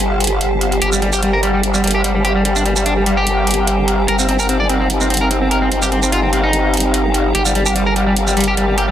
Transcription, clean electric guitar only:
0.82 G4
0.93 G3
1.02 G3
1.13 G4
1.23 G3
1.33 A#4
1.43 G3
1.54 G3
1.74 G3
1.84 G3
1.95 G4
2.04 G3
2.15 G3
2.25 G4
2.36 G3
2.45 G3
2.56 D4
2.66 G3
2.76 G3
2.86 D4
2.97 G3
3.06 G3
3.17 G4
4.08 A#4
4.19 C4
4.29 C4
4.40 A#4
4.49 C4
4.60 D5
4.70 C4
4.80 C4
5.01 C4
5.10 C4
5.21 A#4
5.31 C4
5.41 C4
5.51 A#4
5.62 C4
5.72 C4
5.82 G4
5.92 C4
6.03 C4
6.12 F4
6.23 C4
6.33 C4
6.43 D#4
7.35 G4
7.46 G3
7.55 G3
7.66 G4
7.76 G3
7.87 A#4
7.96 G3
8.07 G3
8.27 G3
8.37 G3
8.48 G4
8.57 G3
8.68 G3
8.78 G4

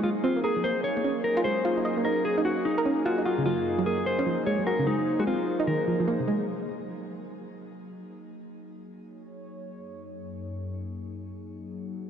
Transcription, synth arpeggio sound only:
0.04 G#3
0.24 C4
0.36 A#3
0.44 A#4
0.56 F3
0.64 A#3
0.97 A#3
1.04 C#4
1.37 F4
1.45 G#3
1.65 F4
1.77 D#4
1.85 D#5
1.97 A#3
2.05 D#4
2.38 D#4
2.45 F#4
2.78 A#4
2.85 C#4
3.06 F4
3.18 D#4
3.26 F#4
3.38 C#3
3.46 F#3
3.78 F#3
3.86 A#3
4.19 C#4
4.26 F3
4.47 G#3
4.59 F#3
4.67 F#4
4.79 C#3
4.87 G#3
5.19 G#3
5.27 C4
5.60 D#4
5.67 D#3
5.88 F3
6.00 F3
6.08 A#3
6.20 C3
6.28 G#3

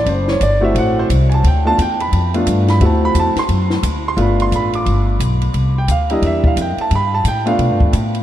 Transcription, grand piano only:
0.09 C5
0.29 C#5
0.43 D5
0.61 A3 C4 E4 F#4 E5
0.78 F#5
0.99 C5
1.34 A5
1.48 G5
1.65 A3 B3 D4 F4 A5
1.82 G5
2.01 B5
2.34 A3 B3 D4 F4
2.70 B5
2.81 A3 C4 E4 F#4
2.85 A5
3.05 B5
3.20 A5
3.39 C6
4.08 C6
4.17 A3 B3 D4 F4
4.22 B5
4.42 C6
4.56 B5
4.75 D6
5.78 G5
5.91 F5
6.10 G3 A#3 D4 E4 D#5
6.26 E5
6.47 F5
6.61 G5
6.81 A5
6.95 B5
7.14 A5
7.28 G5
7.46 A3 B3 D4 F4 F5

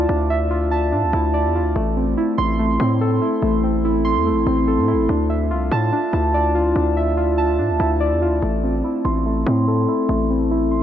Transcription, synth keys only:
Already playing: E4 F4 D5 A5
0.09 D4
0.30 E5
0.51 F4
0.71 A5
0.92 D4
1.14 E4
1.34 D5
1.55 F4
1.75 A3
1.97 C4
2.17 E4
2.38 C6
2.59 A3
2.80 C4
3.01 A4
3.22 E4
3.42 A3
3.64 C4
3.85 E4
4.05 C6
4.26 A3
4.46 C4
4.67 A4
4.88 E4
5.09 D4
5.30 E5
5.51 F4
5.72 A5
5.93 D4
6.13 E4
6.34 D5
6.55 F4
6.75 D4
6.97 E5
7.17 F4
7.38 A5
7.59 D4
7.80 E4
8.00 D5
8.22 F4
8.42 A3
8.63 C4
8.84 E4
9.04 C6
9.26 A3
9.47 C4
9.68 A4
9.88 E4
10.09 A3
10.30 C4
10.51 E4
10.71 C6

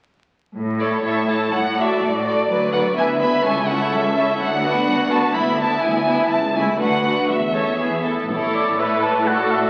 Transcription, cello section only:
0.56 A2
1.04 A2
1.53 A2
2.02 A2
2.50 D2
2.98 D2
3.45 C#2
3.93 C#2
4.41 D2
4.87 D2
5.35 D2
5.83 D2
6.31 C#2
6.80 D2
7.31 E2
7.80 E2
8.30 A2

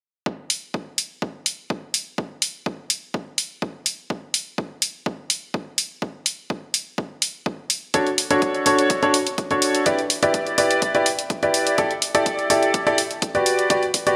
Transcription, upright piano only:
7.94 D4 F#4 A4 C#5
8.31 D4 F#4 A4 C#5
8.66 D4 F#4 A4 C#5
9.03 D4 F#4 A4 C#5
9.51 D4 F#4 A4 C#5
9.86 E4 G4 B4 D5
10.23 E4 G4 B4 D5
10.58 E4 G4 B4 D5
10.95 E4 G4 B4 D5
11.43 E4 G4 B4 D5
11.78 E4 G4 A4 D5
12.15 E4 G4 A4 D5
12.50 E4 G4 A4 D5
12.87 E4 G4 A4 D5
13.35 F#4 G4 B4 D5
13.70 F#4 G4 B4 D5
14.07 F#4 G4 B4 D5

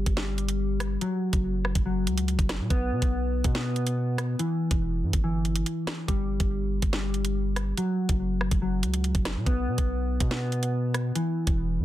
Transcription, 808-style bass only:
0.06 G1
1.33 F#1
1.75 F#1
2.07 C#2
2.39 F#1
2.60 A#2
2.70 B1
2.92 B2
3.02 B1
3.44 B2
4.71 E1
5.03 G2
5.13 G1
6.08 G1
6.40 G1
6.82 G1
8.09 F#1
8.51 F#1
8.83 C#2
9.15 F#1
9.36 A#2
9.46 B1
9.68 B2
9.78 B1
10.21 B2
11.47 E1
11.79 G2

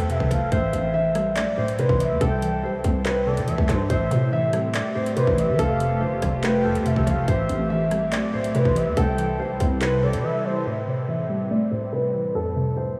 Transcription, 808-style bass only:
0.00 F2
0.20 F1
0.31 F1
0.52 A1
0.73 A1
1.36 B1
1.89 A1
2.10 E2
2.21 C2
2.63 B1
2.74 C2
2.84 C2
3.37 C3
3.48 C2
3.58 C2
3.69 G2
3.90 A1
4.11 A2
5.27 A1
5.48 E3
5.59 F1
6.01 G1
6.12 F1
6.22 F1
6.75 F2
6.96 F1
7.07 F1
7.28 A1
7.49 A1
8.13 B1
8.65 A1
8.86 E2
8.97 C2
9.39 B1
9.50 C2
9.61 C2
10.13 C3

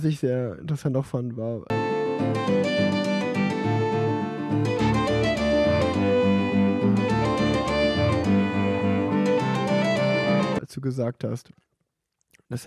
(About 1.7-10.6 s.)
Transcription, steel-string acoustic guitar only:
1.76 D3 A3 C4 F4
1.89 D3 A3 C4 F4
2.05 D3 A3 C4 F4
2.18 D2 A2 D3 A3 C4 F4
2.33 D3 A3 C4 F4
2.46 G2 D3 E3 G3 B3 D4
2.62 E3 G3 B3 D4
2.76 G2 D3 E3 G3 B3 D4
2.91 E3 G3 B3 D4
3.04 E3 G3 B3 D4
3.20 E3 G3 B3 D4
3.34 G2 D3 E3 G3 B3 D4
3.49 E3 G3 B3 D4
3.63 D2 A2 D3 A3 D4 F4
3.79 D3 A3 D4 F4
3.91 D2 A2 D3 A3 D4 F4
4.07 D3 A3 D4 F4
4.20 D3 A3 D4 F4
4.37 D3 A3 D4 F4
4.50 D2 A2 D3 A3 D4 F4
4.65 D3 A3 D4 F4
4.79 D2 A2 D3 A3 D4 F4
4.94 D3 A3 D4 F4
5.07 D2 A2 D3 A3 D4 F4
5.23 D3 A3 D4 F4
5.35 D3 A3 D4 F4
5.51 D3 A3 D4 F4
5.64 D2 A2 D3 A3 D4 F4
5.81 D3 A3 D4 F4
5.94 G3 B3 D4 G4
6.09 B3 D4 G4
6.22 G3 B3 D4 G4
6.38 B3 D4 G4
6.51 G3 B3 D4 G4
6.67 B3 D4 G4
6.81 G3 B3 D4 G4
6.96 B3 D4 G4
7.09 D2 A2 D3 A3 D4 F4
7.25 D3 A3 D4 F4
7.38 D2 A2 D3 A3 D4 F4
7.54 D3 A3 D4 F4
7.66 D3 A3 D4 F4
7.82 D3 A3 D4 F4
7.95 D2 A2 D3 A3 D4 F4
8.11 D3 A3 D4 F4
8.25 G3 A3 B3 D4
8.40 A3 B3 D4
8.53 G3 A3 B3 D4
8.69 A3 B3 D4
8.82 G3 A3 B3 D4
8.98 A3 B3 D4
9.11 G3 A3 B3 D4
9.28 A3 B3 D4
9.41 C3 E3 G3 A3 E4
9.56 G3 A3 E4
9.69 C3 E3 G3 A3 E4
9.85 G3 A3 E4
9.99 E3 G3 A3 E4
10.14 G3 A3 E4
10.26 C3 E3 G3 A3 E4
10.43 G3 A3 E4
10.55 D2 A2 F3 A3

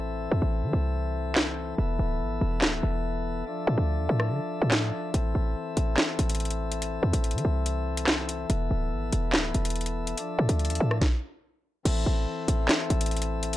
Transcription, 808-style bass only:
Already playing: A1
0.32 E2
0.42 A1
0.63 E3
0.73 C2
1.78 E1
1.99 D1
2.20 G#1
2.41 E1
2.62 D1
2.83 E1
3.67 A2
3.78 D2
3.99 E2
4.09 A2
4.30 D3
4.62 A2
5.14 A1
5.35 A1
5.77 A1
6.19 A1
7.03 E2
7.13 A1
7.34 E3
7.45 C2
8.50 E1
8.71 D1
8.92 G#1
9.13 E1
9.34 D1
9.55 E1
10.39 A2
10.49 D2
10.70 E2
10.80 A2
11.85 A1
12.06 A1
12.48 A1
12.90 A1

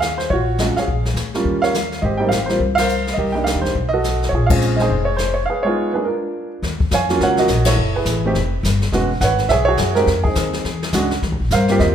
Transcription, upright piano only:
Already playing: G#4 C#5
0.00 F5
0.18 C5
0.30 F4 F#4 C#5
0.60 F#3 G#3 C#4 F4 D#5
0.77 G#4 C#5 F5
1.35 G3 A#3 C#4 F4
1.62 A#4 C#5 F5
2.02 G4 C5 D#5
2.17 G3 A#3 C4 G5
2.22 D#4
2.29 F5
2.46 G3 A#3 C5
2.51 C4 F4
2.75 F5
2.79 A#4 C5
3.14 D#5
3.18 G4 A#4
3.32 G3 A#3 D4 G5
3.36 D#4
3.44 F5
3.61 C5
3.89 D#5
3.93 F#4 A4
4.29 C#5
4.34 F4 G#4
4.46 G#3 C4 F4 F5
4.50 C#4 G#4 C#5
4.76 G#3 C4 C#4 D#4 D#5
4.81 G#4 C5
5.05 C#5
5.17 C5
5.34 C#5
5.46 F5
5.50 G#4 B4
5.63 G#3 B3 D#4 F4 G#4 C#5
5.93 G#3 A#3 D4 G#4 B4
6.04 D4 F4 A#4
6.93 C#5 F5 G#5
7.10 F#3 A#3 C#4 F4
7.23 A#4 C#5 F#5
7.39 F#4 A#4 D#5
7.66 E4 A4 C#5
7.96 E4 G#4 B4
8.25 A3 C4 D#4 G4
8.92 G#3 B3 C#4 F#4
9.21 B4 C#5 F#5
9.49 G#4 C#5 E5
9.65 F#4 G#4 C#5
9.95 G#3 C4 D#4 G4 A#4
10.24 D#4 G#4
10.28 C4
10.93 G#3 C#4 D4 F#4
11.52 A#4 C5 F5
11.70 A#3 C4 F4 G4
11.80 G4 C5 D#5

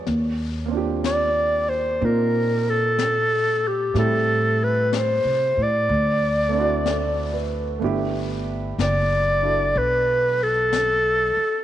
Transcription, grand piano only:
Already playing: C#5
0.66 A#3 C4
0.71 D4 F4
0.77 G4
2.01 C4 D#4 F4
3.94 G3 A3 C4 E4
3.99 G4
6.49 A3 C4
6.54 D4 E4
6.60 F#4
6.86 A4
7.33 B4
7.79 A3 B3 D4
7.83 E4 G4
9.42 D4 E4 F#4 A4

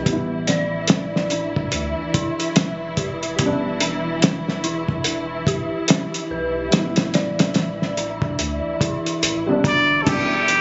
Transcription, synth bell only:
0.47 D5
1.32 D4
2.14 E4
2.98 G4
3.81 D4
4.64 E4
5.48 G4
6.31 B4
7.14 D5
7.98 D4
8.81 E4
9.64 D4
10.06 D4

